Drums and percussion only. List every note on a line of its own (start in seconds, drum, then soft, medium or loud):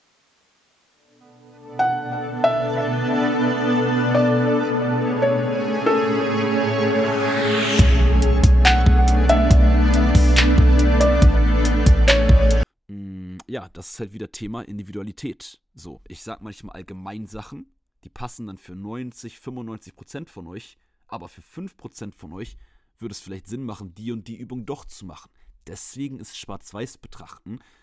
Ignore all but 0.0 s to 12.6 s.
7.79 kick loud
7.79 closed hi-hat medium
8.22 closed hi-hat medium
8.43 kick medium
8.43 closed hi-hat medium
8.65 clap loud
8.65 closed hi-hat medium
8.86 kick medium
9.08 closed hi-hat medium
9.29 closed hi-hat medium
9.51 kick loud
9.51 closed hi-hat medium
9.94 closed hi-hat medium
10.15 kick medium
10.15 open hi-hat medium
10.37 clap loud
10.37 closed hi-hat medium
10.58 kick medium
10.79 closed hi-hat medium
11.01 closed hi-hat medium
11.22 kick loud
11.22 closed hi-hat medium
11.65 closed hi-hat medium
11.86 kick medium
11.86 closed hi-hat loud
12.08 clap loud
12.08 closed hi-hat medium
12.29 kick medium
12.51 closed hi-hat medium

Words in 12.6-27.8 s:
mh, mm, ja, das ist halt wieder Thema Individualität. So, ich sage manchmal allgemein Sachen, die passen dann für 90, 95 Prozent von euch, aber für 5 Prozent von euch würde es vielleicht Sinn machen, die und die Übung doch zu machen. Deswegen ist Schwarz-Weiß betrachten